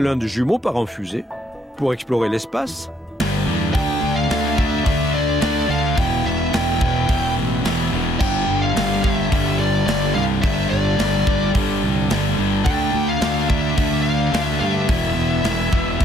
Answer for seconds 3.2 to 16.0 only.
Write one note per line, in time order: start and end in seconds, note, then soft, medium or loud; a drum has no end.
3.20 3.44 G1 medium
3.20 3.46 G2 medium
3.20 3.46 D3 loud
3.20 3.70 G3 medium
3.20 3.47 G3 medium
3.20 5.93 D4 medium
3.20 3.72 B4 medium
3.20 snare loud
3.47 3.75 E2 loud
3.47 3.73 G2 medium
3.47 3.73 D3 medium
3.47 3.73 G3 loud
3.74 4.00 D2 loud
3.74 4.28 D3 loud
3.74 4.29 A3 loud
3.74 4.29 D4 loud
3.74 5.96 A4 medium
3.74 5.96 D5 medium
3.74 4.17 G5 loud
3.74 kick loud
3.74 open hi-hat medium
4.03 4.28 D2 medium
4.16 4.58 F5 loud
4.29 4.82 D2 loud
4.29 4.56 D3 medium
4.29 4.57 A3 medium
4.29 4.57 D4 medium
4.29 snare loud
4.29 open hi-hat medium
4.57 4.83 D3 medium
4.57 4.83 A3 medium
4.57 4.84 D4 loud
4.57 5.14 E5 loud
4.57 kick medium
4.84 5.38 D2 medium
4.84 5.39 D3 medium
4.84 5.40 A3 loud
4.84 5.40 D4 loud
4.84 kick medium
4.84 open hi-hat medium
5.14 5.70 D5 medium
5.40 5.67 D2 medium
5.40 5.67 D3 medium
5.40 5.67 A3 medium
5.40 5.68 D4 loud
5.40 snare loud
5.40 open hi-hat medium
5.68 5.95 D2 medium
5.68 5.95 D3 medium
5.68 5.95 A3 medium
5.68 5.95 D4 loud
5.68 5.99 F5 medium
5.96 6.23 E1 loud
5.96 6.50 E2 medium
5.96 6.51 B2 loud
5.96 6.52 E3 loud
5.96 8.18 E4 medium
5.96 8.18 B4 medium
5.96 8.18 E5 medium
5.96 6.26 G5 loud
5.96 kick loud
5.96 open hi-hat medium
6.26 6.51 E1 medium
6.26 6.54 E5 medium
6.52 6.79 E1 loud
6.52 6.78 E2 medium
6.52 6.79 B2 medium
6.52 6.79 E3 medium
6.52 7.33 G5 medium
6.52 snare loud
6.52 open hi-hat medium
6.79 7.06 E1 medium
6.79 7.06 E2 medium
6.79 7.07 B2 medium
6.79 7.07 E3 loud
6.79 kick medium
7.07 7.34 E1 medium
7.07 7.62 E2 loud
7.07 7.63 B2 loud
7.07 7.64 E3 loud
7.07 kick medium
7.07 open hi-hat medium
7.37 7.62 A1 medium
7.64 7.90 E1 medium
7.64 7.91 E2 medium
7.64 7.92 B2 medium
7.64 7.92 E3 medium
7.64 snare loud
7.64 open hi-hat medium
7.92 8.18 E1 medium
7.92 8.18 E2 medium
7.92 8.19 B2 medium
7.92 8.19 E3 medium
8.19 8.46 G1 medium
8.19 8.75 G2 loud
8.19 8.75 D3 loud
8.19 12.61 G3 medium
8.19 8.76 G3 loud
8.19 14.84 D4 medium
8.19 14.84 A4 medium
8.19 8.63 G5 loud
8.19 kick loud
8.19 crash loud
8.48 8.73 G1 medium
8.62 9.01 F5 medium
8.75 9.27 G1 loud
8.75 9.03 G2 medium
8.75 9.03 D3 medium
8.75 9.04 G3 medium
8.75 snare loud
8.75 open hi-hat medium
9.03 9.30 G2 medium
9.03 9.31 D3 medium
9.03 9.31 G3 medium
9.03 9.55 E5 loud
9.03 kick medium
9.31 9.84 G1 medium
9.31 9.86 G2 loud
9.31 9.87 D3 loud
9.31 9.87 G3 loud
9.31 kick medium
9.31 open hi-hat medium
9.60 9.86 D5 medium
9.87 10.13 G1 medium
9.87 10.14 G2 medium
9.87 10.15 D3 medium
9.87 10.16 G3 medium
9.87 10.14 D5 medium
9.87 snare loud
9.87 open hi-hat medium
10.15 10.41 C2 medium
10.15 10.43 G2 medium
10.15 10.44 D3 medium
10.15 10.44 G3 loud
10.15 10.22 F5 loud
10.42 10.69 G1 medium
10.42 10.98 G2 medium
10.42 10.99 D3 loud
10.42 10.99 G3 loud
10.42 10.70 E5 medium
10.42 kick loud
10.42 open hi-hat medium
10.70 10.96 G1 medium
10.70 11.50 D5 medium
10.99 11.24 G1 loud
10.99 11.26 G2 medium
10.99 11.27 D3 loud
10.99 11.27 G3 loud
10.99 snare loud
10.99 open hi-hat medium
11.27 11.52 G1 medium
11.27 11.54 G2 medium
11.27 11.55 D3 medium
11.27 11.55 G3 medium
11.27 kick medium
11.55 11.80 G1 medium
11.55 12.09 G2 medium
11.55 12.09 D3 loud
11.55 12.10 G3 loud
11.55 kick medium
11.55 open hi-hat medium
11.82 12.08 C2 medium
12.10 12.36 G1 loud
12.10 12.37 G2 loud
12.10 12.37 D3 loud
12.10 12.38 G3 loud
12.10 snare loud
12.10 open hi-hat medium
12.38 12.63 G1 loud
12.38 12.64 G2 medium
12.38 12.64 D3 medium
12.38 12.65 G3 loud
12.65 12.91 D2 loud
12.65 13.20 D3 loud
12.65 13.21 A3 loud
12.65 13.22 D4 loud
12.65 14.86 D5 medium
12.65 13.08 G5 loud
12.65 kick loud
12.65 open hi-hat medium
12.94 13.19 D2 loud
13.09 13.49 F5 loud
13.21 13.73 D2 loud
13.21 13.48 D3 medium
13.21 13.48 A3 loud
13.21 13.49 D4 loud
13.21 snare loud
13.21 open hi-hat medium
13.49 13.75 D3 medium
13.49 13.76 A3 medium
13.49 13.76 D4 loud
13.49 14.02 E5 loud
13.49 kick medium
13.76 14.29 D2 medium
13.76 14.31 D3 loud
13.76 14.31 A3 loud
13.76 14.32 D4 loud
13.76 kick medium
13.76 open hi-hat medium
14.02 14.45 F5 loud
14.32 14.58 D2 medium
14.32 14.59 D3 medium
14.32 14.60 A3 medium
14.32 14.60 D4 loud
14.32 snare loud
14.32 open hi-hat medium
14.45 14.60 E5 loud
14.60 14.86 G2 loud
14.60 14.87 D3 medium
14.60 14.87 A3 medium
14.60 14.87 D4 medium
14.60 16.05 E5 medium
14.88 15.14 E1 loud
14.88 15.43 E2 loud
14.88 15.44 B2 loud
14.88 15.44 E3 loud
14.88 16.05 E4 medium
14.88 16.05 B4 medium
14.88 16.05 E5 medium
14.88 kick loud
14.88 open hi-hat medium
15.16 15.42 E1 medium
15.44 15.70 E1 medium
15.44 15.70 E2 medium
15.44 15.71 B2 medium
15.44 15.71 E3 loud
15.44 snare loud
15.44 open hi-hat medium
15.71 15.98 E1 medium
15.71 15.98 E2 medium
15.71 15.98 B2 medium
15.71 15.99 E3 medium
15.71 kick medium
15.99 16.05 E1 loud
15.99 16.05 E2 loud
15.99 16.05 B2 loud
15.99 16.05 E3 loud
15.99 kick medium
15.99 open hi-hat medium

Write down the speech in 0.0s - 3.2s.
l'un des jumeaux part en fusée pour explorer l'espace